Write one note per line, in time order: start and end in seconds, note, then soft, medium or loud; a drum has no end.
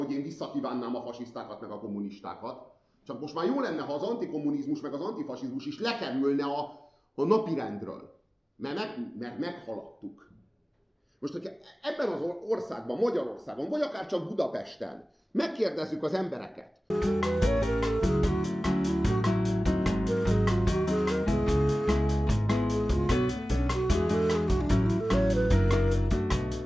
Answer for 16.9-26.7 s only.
16.90 17.40 E3 medium
16.90 17.09 G#4 medium
17.02 17.39 E2 medium
17.02 17.41 G3 soft
17.02 17.41 D4 soft
17.02 17.41 F#4 soft
17.02 closed hi-hat soft
17.07 17.23 A4 medium
17.23 17.48 B4 medium
17.23 cross-stick medium
17.23 closed hi-hat soft
17.41 17.99 A1 medium
17.41 18.01 A3 medium
17.41 17.59 C#4 soft
17.41 17.59 G4 soft
17.41 17.60 A#4 medium
17.41 kick medium
17.41 closed hi-hat medium
17.47 17.65 C#5 medium
17.61 17.99 C#4 medium
17.61 17.99 G4 medium
17.61 18.00 A#4 medium
17.61 closed hi-hat soft
17.66 17.88 A#4 medium
17.83 18.05 A4 medium
17.83 cross-stick medium
17.83 closed hi-hat soft
18.02 18.22 C#2 medium
18.02 18.60 F#3 medium
18.02 18.60 C#4 medium
18.02 18.61 E4 medium
18.02 kick medium
18.02 closed hi-hat soft
18.07 18.29 G#4 medium
18.23 18.42 D2 medium
18.23 19.02 D3 medium
18.23 kick medium
18.23 closed hi-hat soft
18.28 18.46 F#4 medium
18.44 18.71 A3 medium
18.44 closed hi-hat soft
18.64 19.02 D2 medium
18.64 19.22 F#3 medium
18.64 19.22 C#4 medium
18.64 19.22 E4 medium
18.64 cross-stick medium
18.64 closed hi-hat soft
18.69 18.89 C#4 medium
18.84 19.06 E4 medium
18.84 closed hi-hat soft
19.04 19.61 A1 medium
19.04 19.83 A2 medium
19.04 19.19 F#4 medium
19.04 kick medium
19.04 closed hi-hat medium
19.24 19.62 F#3 medium
19.24 19.62 C#4 medium
19.24 19.63 E4 medium
19.24 cross-stick medium
19.24 closed hi-hat soft
19.45 closed hi-hat soft
19.65 19.84 D2 medium
19.65 20.23 F#3 medium
19.65 20.23 C4 medium
19.65 20.23 D#4 medium
19.65 kick medium
19.65 closed hi-hat soft
19.86 20.05 G#1 medium
19.86 20.65 G#2 medium
19.86 kick medium
19.86 cross-stick medium
19.86 closed hi-hat medium
20.07 20.33 A#4 medium
20.07 closed hi-hat soft
20.25 20.63 G#1 medium
20.25 20.84 F#3 medium
20.25 20.84 C4 soft
20.25 20.84 D#4 medium
20.25 closed hi-hat soft
20.31 20.51 G#4 medium
20.47 20.72 F4 medium
20.47 cross-stick medium
20.47 closed hi-hat soft
20.67 21.23 D#2 medium
20.67 21.45 D#3 medium
20.67 kick medium
20.67 closed hi-hat medium
20.71 20.89 F#4 medium
20.87 21.24 F#3 medium
20.87 21.24 C4 medium
20.87 21.24 D#4 medium
20.87 21.13 G#4 medium
20.87 closed hi-hat soft
21.07 21.29 A#4 medium
21.07 cross-stick medium
21.07 closed hi-hat soft
21.26 21.46 C2 medium
21.26 21.84 G#3 medium
21.26 21.84 B3 soft
21.26 21.85 E4 medium
21.26 kick medium
21.26 closed hi-hat soft
21.30 22.26 G#4 medium
21.46 21.66 C#2 medium
21.46 22.26 C#3 medium
21.46 kick medium
21.46 closed hi-hat medium
21.69 closed hi-hat soft
21.87 22.25 C#2 medium
21.87 22.45 G#3 medium
21.87 22.45 B3 medium
21.87 22.46 E4 medium
21.87 cross-stick medium
21.87 closed hi-hat soft
22.09 closed hi-hat soft
22.27 22.85 G#1 medium
22.27 23.06 G#2 soft
22.27 kick medium
22.27 closed hi-hat medium
22.49 23.06 G#3 medium
22.49 23.06 B3 medium
22.49 23.06 E4 medium
22.49 cross-stick soft
22.49 closed hi-hat soft
22.70 22.94 G#4 medium
22.70 closed hi-hat soft
22.89 23.08 C#2 medium
22.89 23.16 F4 medium
22.89 kick soft
22.89 closed hi-hat soft
23.09 23.28 B1 medium
23.09 23.88 B3 medium
23.09 23.36 D4 medium
23.09 23.36 A4 medium
23.09 23.36 C#5 medium
23.09 kick medium
23.09 cross-stick medium
23.09 closed hi-hat medium
23.14 23.32 F#4 medium
23.29 23.56 A3 soft
23.29 closed hi-hat soft
23.49 23.87 B1 medium
23.49 23.77 D4 medium
23.49 23.77 A4 medium
23.49 23.77 C#5 medium
23.49 closed hi-hat soft
23.54 23.72 C#4 medium
23.69 23.96 F#4 medium
23.69 cross-stick medium
23.69 closed hi-hat soft
23.89 24.46 E2 medium
23.89 24.68 E3 medium
23.89 24.07 G#3 soft
23.89 24.07 D4 medium
23.89 24.07 F#4 medium
23.89 kick medium
23.89 closed hi-hat medium
23.95 24.15 G#4 medium
24.09 24.67 G#3 medium
24.09 24.67 D4 medium
24.09 24.67 F#4 medium
24.09 closed hi-hat soft
24.14 24.37 A4 medium
24.30 cross-stick medium
24.30 closed hi-hat soft
24.35 24.49 G#4 medium
24.48 24.69 B1 medium
24.48 24.62 F#4 medium
24.48 kick medium
24.48 closed hi-hat soft
24.61 24.75 D4 medium
24.69 24.89 A1 medium
24.69 25.49 A2 medium
24.69 24.96 F#3 medium
24.69 24.97 C#4 medium
24.69 24.88 C#4 medium
24.69 24.97 E4 medium
24.69 kick medium
24.69 closed hi-hat medium
24.86 25.01 E4 medium
24.86 closed hi-hat soft
25.00 25.15 A4 medium
25.10 25.48 A1 medium
25.10 25.49 F#3 medium
25.10 25.49 C#4 medium
25.10 25.49 E4 medium
25.10 25.32 C#5 medium
25.10 cross-stick medium
25.10 closed hi-hat soft
25.30 closed hi-hat soft
25.35 25.56 B4 medium
25.50 26.08 F#1 medium
25.50 26.11 F#3 medium
25.50 25.68 D4 medium
25.50 25.68 E4 medium
25.50 25.69 A#4 medium
25.50 kick medium
25.50 closed hi-hat medium
25.54 25.93 A#4 medium
25.71 26.09 D4 medium
25.71 26.09 E4 medium
25.71 26.09 A#4 medium
25.71 cross-stick medium
25.71 closed hi-hat soft
25.91 closed hi-hat soft
26.10 26.30 F#2 medium
26.10 26.66 A3 medium
26.10 26.66 D4 medium
26.10 26.66 F#4 medium
26.10 kick soft
26.10 closed hi-hat soft
26.30 26.51 B1 medium
26.30 26.66 B2 medium
26.30 kick medium
26.30 cross-stick medium
26.30 closed hi-hat soft
26.51 closed hi-hat soft